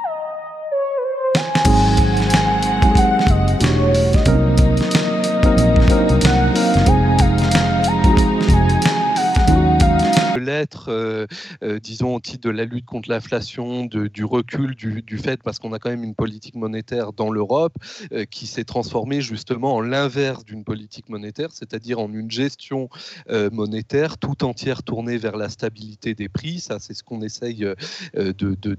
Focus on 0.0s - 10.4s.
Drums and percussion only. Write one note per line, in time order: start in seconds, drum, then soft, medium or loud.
1.35 snare loud
1.55 snare medium
1.65 kick loud
1.65 closed hi-hat medium
1.65 crash medium
1.97 kick medium
1.97 closed hi-hat medium
2.17 snare soft
2.17 closed hi-hat soft
2.30 snare loud
2.30 closed hi-hat medium
2.63 closed hi-hat medium
2.82 kick loud
2.82 closed hi-hat soft
2.95 kick loud
2.95 closed hi-hat medium
3.19 snare soft
3.27 kick loud
3.27 closed hi-hat medium
3.48 closed hi-hat soft
3.61 snare loud
3.61 closed hi-hat medium
3.95 open hi-hat medium
4.13 kick medium
4.13 snare soft
4.13 closed hi-hat soft
4.26 kick medium
4.26 closed hi-hat medium
4.58 kick medium
4.58 closed hi-hat medium
4.77 snare soft
4.77 closed hi-hat soft
4.91 snare loud
4.91 closed hi-hat medium
5.24 closed hi-hat medium
5.43 kick loud
5.43 closed hi-hat soft
5.58 closed hi-hat medium
5.76 kick medium
5.80 snare soft
5.88 kick loud
5.88 closed hi-hat medium
6.09 closed hi-hat soft
6.21 snare loud
6.21 closed hi-hat medium
6.56 open hi-hat medium
6.74 snare soft
6.74 closed hi-hat soft
6.86 kick medium
6.86 closed hi-hat medium
7.19 kick medium
7.19 closed hi-hat medium
7.38 snare soft
7.38 closed hi-hat soft
7.51 snare loud
7.51 closed hi-hat medium
7.84 closed hi-hat medium
8.04 kick loud
8.04 closed hi-hat soft
8.17 kick medium
8.17 closed hi-hat medium
8.41 snare soft
8.49 kick loud
8.49 closed hi-hat medium
8.69 closed hi-hat soft
8.82 snare loud
8.82 closed hi-hat medium
9.16 open hi-hat medium
9.35 kick medium
9.35 snare soft
9.35 closed hi-hat soft
9.48 kick medium
9.48 closed hi-hat medium
9.80 kick loud
9.80 closed hi-hat medium
9.99 snare soft
9.99 closed hi-hat soft
10.13 snare loud
10.13 closed hi-hat medium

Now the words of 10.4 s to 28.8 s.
l'être, euh, euh, disons, au titre de la lutte contre l'inflation, du recul du, du, fait, parce qu'on a quand même une politique monétaire dans l'Europe qui s'est transformée justement en l'inverse d'une politique monétaire, c'est-à-dire en une gestion monétaire tout entière tournée vers la stabilité des prix. Ça, c'est ce qu'on essaye de, de, de,